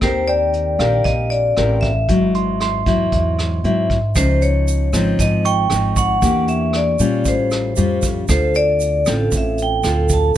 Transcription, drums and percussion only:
0.01 kick, cross-stick, closed hi-hat
0.27 closed hi-hat
0.53 closed hi-hat
0.79 cross-stick, closed hi-hat
1.05 kick, closed hi-hat
1.31 closed hi-hat
1.57 cross-stick, closed hi-hat
1.82 kick, closed hi-hat
2.09 kick, closed hi-hat
2.34 closed hi-hat
2.60 cross-stick, closed hi-hat
2.86 kick, closed hi-hat
3.12 kick, closed hi-hat
3.39 cross-stick, closed hi-hat
3.64 closed hi-hat
3.90 kick, closed hi-hat
4.15 kick, cross-stick, closed hi-hat, shaker
4.42 closed hi-hat, shaker
4.67 closed hi-hat, shaker
4.93 cross-stick, closed hi-hat, shaker
5.19 kick, closed hi-hat, shaker
5.44 closed hi-hat, shaker
5.70 cross-stick, closed hi-hat, shaker
5.96 kick, closed hi-hat, shaker
6.22 kick, closed hi-hat, shaker
6.47 closed hi-hat, shaker
6.73 cross-stick, closed hi-hat
6.99 closed hi-hat, shaker
7.25 kick, closed hi-hat, shaker
7.50 cross-stick, closed hi-hat, shaker
7.76 closed hi-hat, shaker
8.02 kick, closed hi-hat, shaker
8.28 kick, cross-stick, closed hi-hat, shaker
8.54 closed hi-hat, shaker
8.80 closed hi-hat, shaker
9.06 cross-stick, closed hi-hat, shaker
9.32 kick, closed hi-hat, shaker
9.58 closed hi-hat, shaker
9.83 cross-stick, closed hi-hat, shaker
10.09 kick, closed hi-hat, shaker

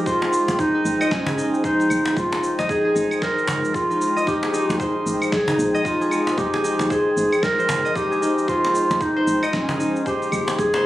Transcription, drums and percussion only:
0.06 kick, cabasa
0.22 cajon slap
0.33 cabasa
0.48 cajon slap, cabasa
0.59 kick, cabasa
0.85 cabasa
1.01 cabasa, claves
1.11 kick, snare, cabasa
1.27 cajon bass, cabasa
1.38 cabasa
1.54 cabasa
1.64 kick, cabasa
1.80 cajon slap, cabasa
1.90 cabasa, claves
2.05 cajon slap, cabasa
2.17 kick, cabasa
2.32 cajon slap
2.43 cabasa
2.59 cajon slap, cabasa
2.69 kick, cabasa
2.96 cabasa
3.11 cabasa, claves
3.22 kick, snare, cabasa
3.38 cabasa
3.47 cajon bass, cajon slap, cabasa
3.65 cabasa
3.74 kick, cabasa
3.91 cabasa
4.01 cabasa
4.17 cabasa
4.27 kick, cabasa
4.43 cajon slap
4.54 cabasa
4.70 cajon slap, cabasa
4.80 kick, cabasa
5.07 cabasa
5.22 cabasa, claves
5.32 kick, snare, cabasa
5.48 cajon bass, cabasa
5.59 cabasa
5.75 cabasa
5.85 kick, cabasa
6.01 cajon slap, cabasa
6.11 cabasa, claves
6.27 cajon slap, cabasa
6.38 kick, cabasa
6.54 cajon slap
6.64 cabasa
6.79 cajon slap, cabasa
6.90 kick, cabasa
7.17 cabasa
7.33 cabasa, claves
7.43 kick, snare, cabasa
7.59 cabasa
7.69 cajon bass, cajon slap, cabasa
7.85 cabasa
7.95 kick, cabasa
8.12 cabasa
8.22 cabasa
8.38 cabasa
8.48 kick, cabasa
8.65 cajon slap
8.75 cabasa
8.91 cajon slap, cabasa
9.01 kick, cabasa
9.27 cabasa
9.43 cabasa, claves
9.53 kick, snare, cabasa
9.69 cajon bass, cabasa
9.80 cabasa
9.96 cabasa
10.06 kick, cabasa
10.22 cajon slap, cabasa
10.32 cabasa, claves
10.48 cajon slap, cabasa
10.59 kick, cabasa
10.74 cajon slap

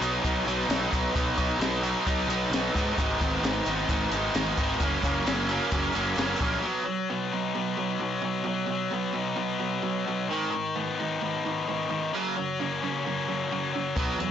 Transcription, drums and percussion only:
0.02 closed hi-hat, shaker
0.25 kick, closed hi-hat, shaker
0.48 closed hi-hat, shaker
0.70 snare, closed hi-hat, tambourine, shaker
0.93 kick, closed hi-hat, shaker
1.16 kick, closed hi-hat, shaker
1.38 kick, closed hi-hat, shaker
1.61 snare, closed hi-hat, tambourine, shaker
1.84 closed hi-hat, shaker
2.07 kick, closed hi-hat, shaker
2.30 closed hi-hat, shaker
2.53 snare, closed hi-hat, tambourine, shaker
2.75 kick, closed hi-hat, shaker
2.98 kick, closed hi-hat, shaker
3.21 kick, closed hi-hat, shaker
3.44 snare, closed hi-hat, tambourine, shaker
3.66 closed hi-hat, shaker
3.89 kick, closed hi-hat, shaker
4.12 closed hi-hat, shaker
4.33 snare, closed hi-hat, tambourine, shaker
4.57 kick, closed hi-hat, shaker
4.80 kick, closed hi-hat, shaker
5.04 kick, closed hi-hat, shaker
5.14 shaker
5.27 snare, closed hi-hat, tambourine, shaker
5.49 closed hi-hat
5.59 shaker
5.71 kick, closed hi-hat, shaker
5.92 closed hi-hat, shaker
6.04 shaker
6.15 closed hi-hat, tambourine, shaker
6.19 snare
6.36 shaker
6.41 kick, closed hi-hat
6.48 shaker
13.97 kick, closed hi-hat
14.20 closed hi-hat

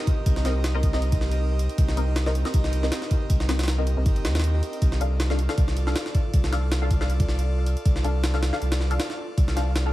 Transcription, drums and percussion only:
0.07 kick, closed hi-hat
0.26 kick, closed hi-hat
0.36 snare
0.45 snare, closed hi-hat
0.64 snare, closed hi-hat
0.83 kick, closed hi-hat
0.93 snare
1.02 closed hi-hat
1.12 kick, closed hi-hat
1.21 snare
1.31 closed hi-hat
1.59 closed hi-hat
1.69 closed hi-hat
1.78 kick, closed hi-hat
1.88 snare
1.97 closed hi-hat
2.16 snare, closed hi-hat
2.26 snare
2.35 closed hi-hat
2.45 snare
2.54 kick, closed hi-hat
2.64 snare
2.73 closed hi-hat
2.83 snare
2.92 snare, closed hi-hat
3.02 snare
3.11 kick, closed hi-hat
3.30 kick, closed hi-hat
3.40 snare
3.49 snare, closed hi-hat
3.59 snare, closed hi-hat
3.63 snare, closed hi-hat
3.68 snare, closed hi-hat
3.87 closed hi-hat
4.06 kick, closed hi-hat
4.16 closed hi-hat
4.25 snare, closed hi-hat
4.35 snare, closed hi-hat
4.39 snare, closed hi-hat
4.44 closed hi-hat
4.63 closed hi-hat
4.73 closed hi-hat
4.82 kick, closed hi-hat
4.92 snare
5.01 closed hi-hat
5.20 snare, closed hi-hat
5.30 snare
5.39 closed hi-hat
5.49 snare
5.58 kick, closed hi-hat
5.68 snare
5.77 closed hi-hat
5.87 snare
5.96 snare, closed hi-hat
6.06 snare
6.15 kick, closed hi-hat
6.34 kick, closed hi-hat
6.44 snare
6.53 snare, closed hi-hat
6.72 snare, closed hi-hat
6.91 kick, closed hi-hat
7.01 snare
7.10 closed hi-hat
7.20 kick, closed hi-hat
7.29 snare
7.39 closed hi-hat
7.66 closed hi-hat
7.77 closed hi-hat
7.86 kick, closed hi-hat
7.96 snare
8.05 closed hi-hat
8.24 snare, closed hi-hat
8.34 snare
8.43 snare, closed hi-hat
8.53 snare
8.62 closed hi-hat
8.72 snare, closed hi-hat
8.81 snare
8.91 closed hi-hat
9.00 snare, closed hi-hat
9.10 snare
9.38 kick, closed hi-hat
9.48 snare
9.57 snare, closed hi-hat
9.76 snare, closed hi-hat

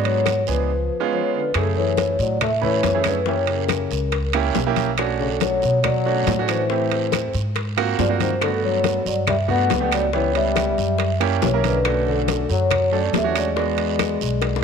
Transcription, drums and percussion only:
0.04 high bongo, high conga, high timbale
0.26 high bongo, high conga, high timbale, low timbale, short guiro, claves
0.47 high conga, short guiro
1.54 high bongo, high conga, high timbale, long guiro, claves
1.76 high bongo, high conga
1.97 high bongo, high conga, high timbale, low timbale, short guiro
2.19 high bongo, high conga, short guiro
2.41 high bongo, high conga, low conga, high timbale, long guiro, claves
2.63 high conga, low conga
2.83 high bongo, low bongo, high conga, high timbale, low timbale, short guiro
3.04 high bongo, high conga, high timbale, short guiro, claves
3.26 high bongo, high conga, long guiro
3.47 high bongo, high conga, high timbale
3.68 high bongo, high conga, high timbale, low timbale, short guiro, claves
3.91 high conga, short guiro
4.12 high bongo, high conga, high timbale, long guiro
4.33 high bongo, high conga, high timbale, claves
4.55 high bongo, low bongo, high conga, low timbale, short guiro
4.76 high bongo, high conga, high timbale, short guiro
4.97 high bongo, high conga, high timbale, long guiro, claves
5.20 high bongo, high conga
5.40 high bongo, high conga, high timbale, low timbale, short guiro
5.62 high bongo, high conga, short guiro
5.84 high bongo, high conga, low conga, high timbale, long guiro, claves
6.06 high conga
6.27 high bongo, low bongo, high conga, high timbale, low timbale, short guiro
6.48 high bongo, high timbale, short guiro, claves
6.70 high bongo, high conga, long guiro
6.92 high bongo, high conga, high timbale
7.12 high bongo, high conga, high timbale, low timbale, short guiro, claves
7.33 high conga, short guiro
7.55 high bongo, high conga, high timbale, long guiro
7.77 high bongo, high conga, high timbale, claves
7.99 high bongo, low bongo, high conga, low timbale, short guiro
8.20 high bongo, high conga, high timbale, short guiro
8.41 high bongo, high conga, high timbale, long guiro, claves
8.63 high bongo, high conga
8.84 high bongo, high conga, high timbale, low timbale, short guiro
9.06 high bongo, high conga, short guiro
9.27 high bongo, high conga, low conga, high timbale, long guiro, claves
9.48 high conga, low conga
9.70 high bongo, low bongo, high conga, high timbale, low timbale, short guiro
9.92 high bongo, high timbale, short guiro, claves
10.13 high bongo, high conga, long guiro
10.35 high bongo, high conga, high timbale
10.56 high bongo, high conga, high timbale, low timbale, short guiro, claves
10.78 high conga, short guiro
10.98 high bongo, high conga, high timbale, long guiro
11.20 high bongo, high conga, high timbale, claves
11.42 high bongo, low bongo, high conga, low timbale, short guiro
11.64 high bongo, high conga, high timbale, short guiro
11.85 high bongo, high conga, high timbale, long guiro, claves
12.07 high bongo, high conga
12.28 high bongo, high conga, high timbale, low timbale, short guiro
12.49 high bongo, high conga, short guiro
12.71 high bongo, high conga, low conga, high timbale, long guiro, claves
12.92 high conga
13.13 high bongo, low bongo, high conga, high timbale, low timbale, short guiro
13.36 high bongo, high timbale, short guiro, claves
13.56 high bongo, high conga, long guiro
13.77 high bongo, high conga, high timbale
13.99 high bongo, high conga, high timbale, low timbale, short guiro, claves
14.20 high conga, short guiro
14.42 high bongo, high conga, high timbale, long guiro
14.56 high bongo

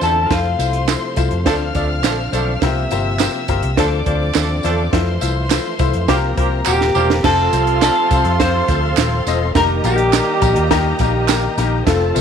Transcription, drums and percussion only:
0.01 snare, closed hi-hat, tambourine
0.31 kick, snare, closed hi-hat, tambourine
0.60 closed hi-hat, tambourine
0.73 closed hi-hat
0.88 snare, clap, closed hi-hat, tambourine
1.16 kick, closed hi-hat, tambourine
1.31 closed hi-hat
1.46 kick, snare, closed hi-hat, tambourine
1.75 kick, closed hi-hat, tambourine
2.04 snare, clap, closed hi-hat, tambourine
2.33 closed hi-hat, tambourine
2.62 kick, snare, closed hi-hat, tambourine
2.91 closed hi-hat, tambourine
3.19 snare, clap, closed hi-hat, tambourine
3.48 kick, closed hi-hat, tambourine
3.63 closed hi-hat
3.77 kick, snare, closed hi-hat, tambourine
4.06 kick, closed hi-hat
4.35 snare, clap, closed hi-hat, tambourine
4.63 snare, closed hi-hat, tambourine
4.93 kick, snare, closed hi-hat
5.21 closed hi-hat, tambourine
5.50 snare, clap, closed hi-hat, tambourine
5.79 kick, closed hi-hat, tambourine
5.94 closed hi-hat
6.08 kick, snare, closed hi-hat, tambourine
6.38 kick, closed hi-hat
6.66 clap, tambourine
6.81 snare
6.95 tambourine
7.10 snare
7.24 kick, snare, crash, tambourine
7.53 closed hi-hat, tambourine
7.67 closed hi-hat
7.82 snare, clap, closed hi-hat, tambourine
8.10 kick, closed hi-hat, tambourine
8.25 closed hi-hat
8.40 kick, snare, closed hi-hat, tambourine
8.68 kick, closed hi-hat, tambourine
8.97 snare, clap, closed hi-hat, tambourine
9.27 snare, closed hi-hat, tambourine
9.55 kick, snare, closed hi-hat, tambourine
9.84 closed hi-hat, tambourine
9.98 closed hi-hat
10.13 snare, clap, closed hi-hat, tambourine
10.42 kick, closed hi-hat, tambourine
10.56 closed hi-hat
10.71 kick, snare, closed hi-hat, tambourine
10.99 kick, closed hi-hat, tambourine
11.28 snare, clap, closed hi-hat, tambourine
11.58 snare, closed hi-hat, tambourine
11.87 kick, snare, closed hi-hat, tambourine
12.16 closed hi-hat, tambourine

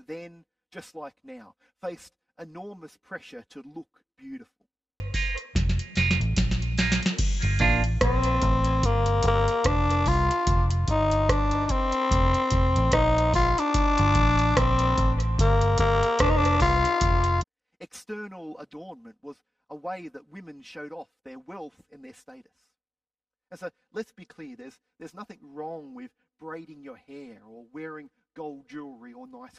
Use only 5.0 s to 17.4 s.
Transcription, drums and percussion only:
5.14 kick, open hi-hat
5.38 closed hi-hat
5.55 kick, snare, closed hi-hat
5.69 snare
5.79 closed hi-hat
5.96 snare, open hi-hat
6.11 snare
6.21 closed hi-hat
6.37 kick, snare, closed hi-hat
6.51 snare
6.62 closed hi-hat
6.78 snare, open hi-hat
6.92 snare
7.03 snare, closed hi-hat
7.18 kick, closed hi-hat, crash
7.42 closed hi-hat
7.59 kick, closed hi-hat
7.84 closed hi-hat
8.01 kick, cross-stick, closed hi-hat
8.23 closed hi-hat
8.42 kick, closed hi-hat
8.64 closed hi-hat
8.83 kick, closed hi-hat
9.06 closed hi-hat
9.23 kick, closed hi-hat
9.48 closed hi-hat
9.64 kick, cross-stick, closed hi-hat
9.90 closed hi-hat
10.06 kick, open hi-hat
10.31 closed hi-hat
10.47 kick, closed hi-hat
10.71 closed hi-hat
10.88 kick, closed hi-hat
11.11 closed hi-hat
11.29 kick, cross-stick, closed hi-hat
11.51 closed hi-hat
11.69 kick, closed hi-hat
11.92 closed hi-hat
12.11 kick, closed hi-hat
12.34 closed hi-hat
12.51 kick, closed hi-hat
12.76 closed hi-hat
12.92 kick, cross-stick, closed hi-hat
13.18 closed hi-hat
13.34 kick, open hi-hat
13.58 closed hi-hat
13.74 kick, closed hi-hat
13.98 closed hi-hat
14.15 kick, closed hi-hat
14.39 closed hi-hat
14.57 kick, cross-stick, closed hi-hat
14.79 closed hi-hat
14.98 kick, closed hi-hat
15.20 closed hi-hat
15.39 kick, closed hi-hat
15.61 closed hi-hat
15.78 kick, closed hi-hat
16.03 closed hi-hat
16.19 kick, cross-stick, closed hi-hat
16.45 closed hi-hat
16.60 kick, open hi-hat
16.85 closed hi-hat
17.01 kick, closed hi-hat
17.24 closed hi-hat
17.41 closed hi-hat

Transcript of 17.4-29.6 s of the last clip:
External adornment was a way that women showed off their wealth and their status. And so let's be clear there's, there's nothing wrong with braiding your hair or wearing gold jewelry or nice